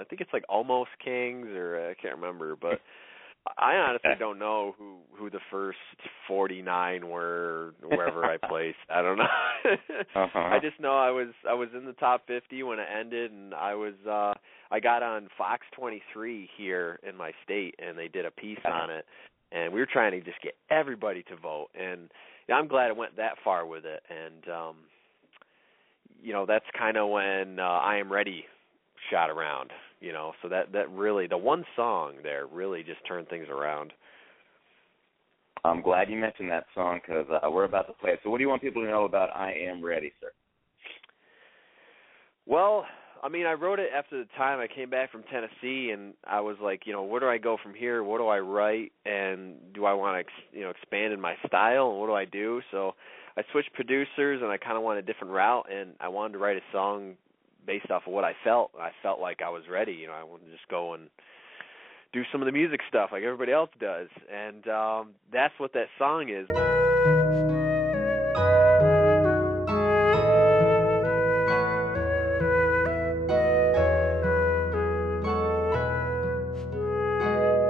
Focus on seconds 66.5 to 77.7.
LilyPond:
<<
  \new Staff \with { instrumentName = "Harp" } { \time 4/4 \key e \major \tempo 4 = 66 <aes' b' ees'' e'' gis'' b''>2 <dis'' gis'' b'' dis'''>4. <e'' a'' cis''' e'''>8 | <dis'' gis'' b'' dis'''>4. <cis'' fis'' a'' cis'''>2 <fis' b' dis'' fis''>8 | <gis' cis'' e'' gis''>4. <cis'' fis'' a'' cis'''>8 <b' e'' gis'' b''>4. <fis' b' dis'' fis''>8 | }
  \new Staff \with { instrumentName = "Harp" } { \clef bass \time 4/4 \key e \major <b,, gis>8 dis8 cis'8 gis8 fis,8 dis8 cis'8 gis8 | a,,8 e8 b8 a8 e,8 e8 b8 a8 | e,8 fis8 b8 gis8 b,8 fis8 b8 gis8 | }
  \new Staff \with { instrumentName = "Flute" } { \time 4/4 \key e \major b'8 r8 dis''8 cis''8 b'8 gis'8 fis'8 gis'8 | a'4 b'4 cis''8 b'8 e''8 dis''8 | cis''8 b'8 gis'8 a'8 b'8 r8 gis'4 | }
>>